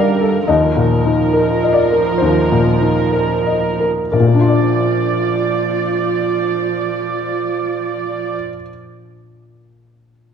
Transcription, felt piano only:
0.00 0.44 G2 soft
0.00 0.50 D3 soft
0.00 0.50 D4 soft
0.00 0.21 A4 soft
0.00 0.50 A#4 soft
0.00 0.50 D5 soft
0.00 0.48 D#5 medium
0.00 0.44 F5 medium
0.21 0.48 A4 soft
0.48 2.16 D#2 soft
0.48 1.62 D#5 soft
0.77 1.21 A#2 soft
1.06 1.50 D#4 soft
1.33 1.78 A#4 soft
1.63 2.09 D#5 soft
1.73 2.15 D5 soft
1.92 2.39 A#4 soft
2.18 4.11 D#2 soft
2.18 3.09 C5 soft
2.52 3.01 A#2 soft
2.82 3.33 D#4 soft
3.12 3.79 A#4 soft
3.47 4.00 D#5 soft
3.80 4.10 A#4 soft
4.12 8.34 A#1 soft
4.12 8.33 A#4 soft
4.20 8.41 A#2 soft
4.27 8.48 A#3 soft
4.34 8.55 D4 soft
4.41 8.62 F4 soft
4.48 8.69 D5 soft

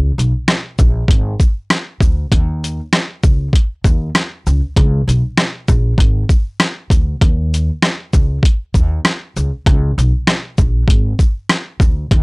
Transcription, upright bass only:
0.00 0.10 C#2 loud
0.18 0.30 B1 loud
0.79 1.02 A#1 medium
1.09 1.32 G#1 loud
2.01 2.24 D2 loud
2.32 2.79 D#2 loud
3.24 3.47 C#2 medium
3.85 4.08 D#2 loud
4.47 4.59 C#2 loud
4.77 5.00 C#2 loud
5.08 5.20 B1 loud
5.69 5.92 A#1 loud
5.98 6.22 G#1 medium
6.91 7.14 D2 loud
7.22 7.68 D#2 loud
8.14 8.37 C#2 medium
8.75 8.98 D#2 medium
9.36 9.49 C#2 loud
9.67 9.90 C#2 loud
9.98 10.10 B1 loud
10.59 10.82 A#1 loud
10.88 11.12 G#1 medium
11.80 12.04 D2 loud
12.11 12.22 D#2 loud

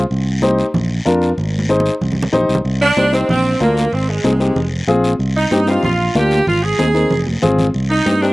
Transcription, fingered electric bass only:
0.11 0.62 C2 medium
0.74 1.00 A#1 medium
1.06 1.32 F2 loud
1.38 1.89 G#1 loud
2.01 2.27 C2 medium
2.33 2.48 A#1 medium
2.49 2.63 C2 medium
2.65 2.90 C2 medium
2.97 3.22 C2 medium
3.29 3.54 A#1 medium
3.61 3.86 D2 loud
3.93 4.18 G#1 medium
4.24 4.50 C2 medium
4.56 4.81 F1 medium
4.87 5.13 A#1 loud
5.19 5.45 C2 medium
5.51 5.77 G2 medium
5.83 6.09 A#1 medium
6.15 6.41 D2 loud
6.47 6.72 G#1 medium
6.79 7.04 D#2 medium
7.11 7.36 F1 medium
7.43 7.68 G#1 loud
7.75 8.00 C2 medium
8.06 8.32 G2 medium

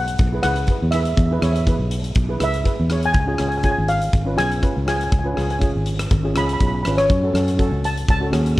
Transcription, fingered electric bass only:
0.00 0.17 B1 medium
0.19 0.42 B1 medium
0.44 0.67 C#2 medium
0.82 1.16 E2 medium
1.17 1.40 E2 medium
1.42 1.78 E2 medium
1.79 2.13 B1 medium
2.16 2.39 B1 medium
2.40 2.64 C#2 medium
2.79 3.13 E2 medium
3.14 3.38 C#2 medium
3.40 3.75 C#2 medium
3.78 4.12 G#1 medium
4.13 4.37 G#1 loud
4.38 4.61 B1 medium
4.77 5.10 C#2 medium
5.12 5.35 C#2 medium
5.37 5.72 C#2 medium
5.75 6.09 G#1 medium
6.11 6.34 G#1 loud
6.36 6.58 C#2 medium
6.60 6.82 B1 medium
6.86 7.07 G#1 medium
7.10 7.33 F#2 medium
7.34 7.69 F#2 medium
7.71 8.05 C#2 medium
8.09 8.31 C#2 medium
8.32 8.56 D#2 medium

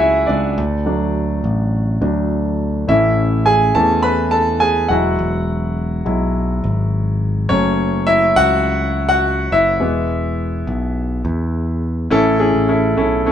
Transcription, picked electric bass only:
0.00 0.25 C#2 medium
0.29 0.56 C#2 medium
0.58 1.40 D2 loud
1.44 1.98 A1 medium
2.02 2.84 D2 medium
2.89 3.71 A1 loud
3.76 4.87 E2 medium
4.90 5.17 E1 medium
5.19 6.02 E1 loud
6.06 6.60 B1 medium
6.64 7.46 G#1 loud
7.50 8.33 F#1 loud
8.36 9.48 C#2 medium
9.52 9.81 F#1 medium
9.81 10.63 E1 loud
10.67 11.21 B1 medium
11.25 12.07 E2 medium
12.11 12.51 A1 loud
12.55 12.95 A1 medium
12.98 13.32 B1 medium

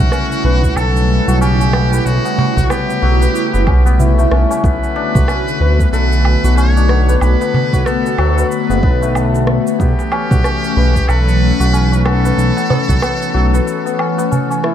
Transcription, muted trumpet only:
0.00 0.78 F#4 loud
0.76 1.40 A4 loud
1.41 2.07 G4 loud
2.05 2.71 F#4 loud
2.70 4.31 G4 loud
4.64 5.89 B4 loud
5.92 6.58 B4 loud
6.56 7.16 C#5 loud
7.16 7.22 C#5 medium
7.21 7.87 B4 loud
7.86 8.50 A4 loud
8.50 9.43 B4 medium
9.80 11.10 G4 loud
11.09 12.04 B4 loud
12.05 14.27 A4 loud

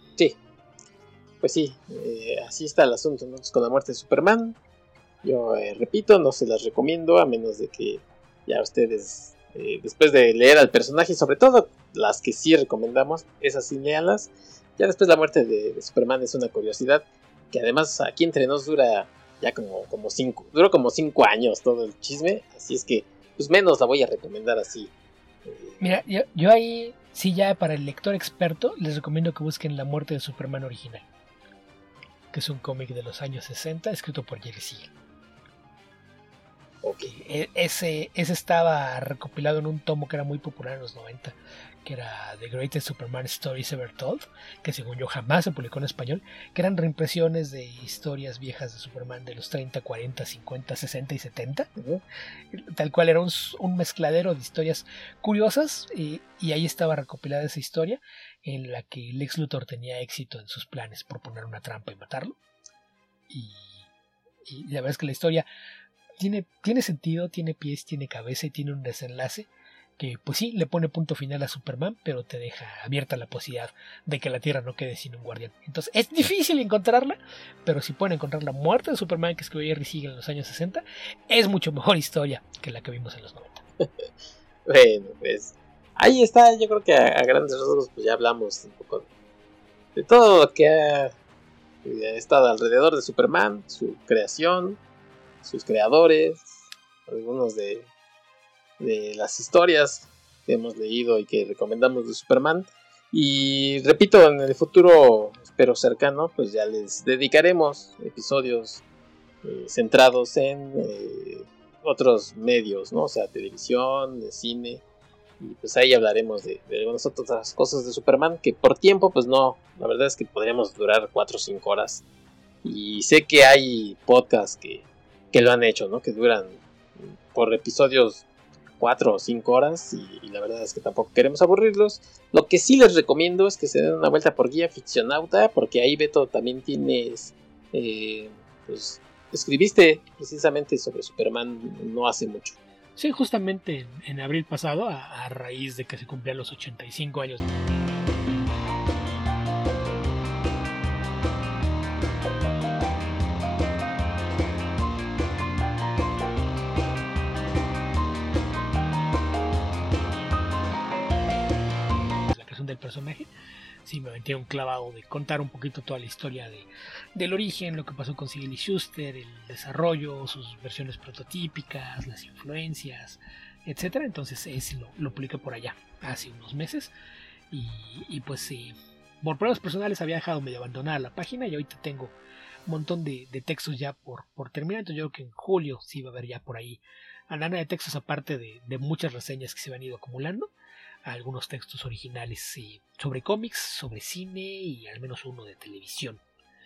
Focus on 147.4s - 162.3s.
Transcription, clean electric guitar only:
147.48 147.67 F2 medium
147.48 147.68 C3 medium
147.48 147.69 F3 medium
147.68 147.85 F2 medium
147.68 147.86 C3 medium
147.68 147.87 F3 loud
147.87 148.06 F2 medium
147.87 148.06 C3 medium
147.87 148.06 F3 medium
148.07 148.25 F2 medium
148.07 148.26 C3 medium
148.07 148.26 F3 medium
148.27 148.45 F2 medium
148.27 148.45 C3 medium
148.27 148.45 F3 medium
148.46 149.45 A#2 medium
148.67 149.65 A#3 medium
148.87 149.24 D4 medium
149.06 150.05 F4 medium
149.26 149.85 D4 medium
149.45 150.05 F3 medium
149.65 150.07 A#3 medium
149.86 150.05 D4 medium
150.04 151.03 C3 medium
150.24 151.22 C4 medium
150.44 150.84 D#4 medium
150.64 151.63 G4 medium
150.84 151.42 D#4 medium
151.04 151.63 G3 medium
151.23 151.63 C4 medium
151.42 152.01 D#4 medium
151.61 152.61 D#2 medium
151.83 152.80 G3 medium
152.02 152.41 A#3 medium
152.22 153.21 D#4 medium
152.42 152.99 A#3 medium
152.61 153.20 D#3 medium
152.82 153.21 G3 medium
153.01 153.21 A#3 medium
153.21 154.20 F2 medium
153.42 154.38 G#3 medium
153.63 153.99 C4 medium
153.81 154.79 D#4 medium
154.00 154.59 C4 medium
154.18 154.78 F3 medium
154.39 154.79 G#3 medium
154.60 154.79 C4 medium
154.79 155.78 A#2 medium
154.99 155.97 A#3 medium
155.18 155.57 D4 medium
155.38 156.37 F4 medium
155.58 156.16 D4 medium
155.78 156.37 F3 medium
155.98 156.40 A#3 medium
156.17 156.37 D4 medium
156.37 157.36 C3 medium
156.56 157.54 C4 medium
156.76 157.15 D#4 medium
156.95 157.95 G4 medium
157.16 157.74 D#4 medium
157.35 157.95 G3 medium
157.55 157.95 C4 medium
157.74 158.32 D#4 medium
157.95 158.94 D#2 medium
158.14 159.12 G3 medium
158.33 158.73 A#3 medium
158.53 159.52 D#4 medium
158.74 159.31 A#3 medium
158.94 159.53 D#3 medium
159.14 159.53 G3 medium
159.32 159.53 A#3 medium
159.52 160.51 F2 medium
159.73 160.70 G#3 medium
159.94 160.31 C4 medium
160.13 161.11 D#4 medium
160.32 160.90 C4 medium
160.52 161.10 F3 medium
160.71 161.11 G#3 medium
160.91 161.11 C4 medium
161.10 161.29 A#2 medium
161.10 161.30 F3 loud
161.10 161.30 A#3 loud
161.30 161.49 A#2 medium
161.30 161.50 F3 medium
161.30 161.51 A#3 loud
161.50 161.69 A#2 medium
161.50 161.70 F3 medium
161.50 161.71 A#3 medium
161.71 161.89 A#2 medium
161.71 161.89 F3 medium
161.71 161.90 A#3 medium
161.90 162.09 A#2 medium
161.90 162.09 F3 loud
161.90 162.10 A#3 loud
162.10 162.28 A#2 medium
162.10 162.28 F3 medium
162.10 162.30 A#3 medium
162.29 162.33 A#2 medium
162.29 162.33 F3 medium
162.29 162.33 A#3 loud

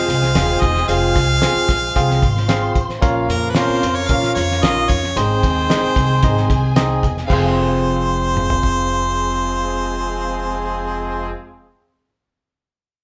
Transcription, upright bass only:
0.09 0.31 C2 loud
0.35 0.58 D#1 loud
0.62 0.85 E1 loud
0.88 1.11 F1 loud
1.16 1.38 C2 loud
1.55 muted upright bass stroke medium
1.69 1.92 A#1 medium
1.96 2.19 C2 loud
2.23 2.68 G#1 loud
2.76 2.99 A1 medium
3.02 3.25 A#1 loud
3.29 3.52 F2 loud
3.69 muted upright bass stroke medium
3.82 4.05 F2 medium
4.10 4.32 A#2 loud
4.36 4.59 F2 loud
4.63 4.86 A#1 medium
4.90 5.12 F2 medium
5.16 5.39 G#1 loud
5.44 5.66 D#2 loud
5.82 muted upright bass stroke soft
5.96 6.19 C2 medium
6.23 6.46 G#1 loud
6.50 6.96 C2 loud
7.03 7.26 E1 medium
7.30 11.32 F1 loud

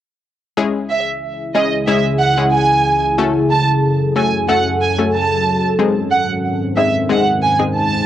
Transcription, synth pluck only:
0.57 1.48 G#3 medium
0.57 1.48 C#4 medium
0.57 1.48 E4 medium
0.57 1.48 G#4 loud
1.55 1.85 G#3 medium
1.55 1.85 C#4 medium
1.55 1.85 E4 medium
1.55 1.86 G#4 medium
1.88 2.01 G#3 medium
1.88 2.01 C#4 medium
1.88 2.01 E4 medium
1.88 2.01 G#4 loud
2.37 2.49 G#3 medium
2.37 2.49 C#4 medium
2.37 2.49 E4 medium
2.37 2.49 G#4 medium
3.18 4.09 A3 medium
3.18 4.09 C#4 medium
3.18 4.09 F#4 medium
3.18 4.09 A4 loud
4.16 4.46 A3 medium
4.16 4.46 C#4 medium
4.16 4.46 F#4 medium
4.16 4.46 A4 medium
4.48 4.61 A3 medium
4.48 4.62 C#4 medium
4.48 4.62 F#4 medium
4.48 4.62 A4 loud
4.98 5.10 A3 medium
4.98 5.10 C#4 medium
4.98 5.10 F#4 medium
4.98 5.10 A4 medium
5.79 6.69 G#3 medium
5.79 6.70 C4 medium
5.79 6.70 D#4 medium
5.79 6.70 G#4 medium
6.77 7.07 G#3 medium
6.77 7.07 C4 medium
6.77 7.07 D#4 medium
6.77 7.07 G#4 medium
7.09 7.22 G#3 medium
7.09 7.22 C4 medium
7.09 7.22 D#4 medium
7.09 7.23 G#4 loud
7.59 7.71 G#3 medium
7.59 7.71 C4 medium
7.59 7.71 D#4 medium
7.59 7.71 G#4 medium

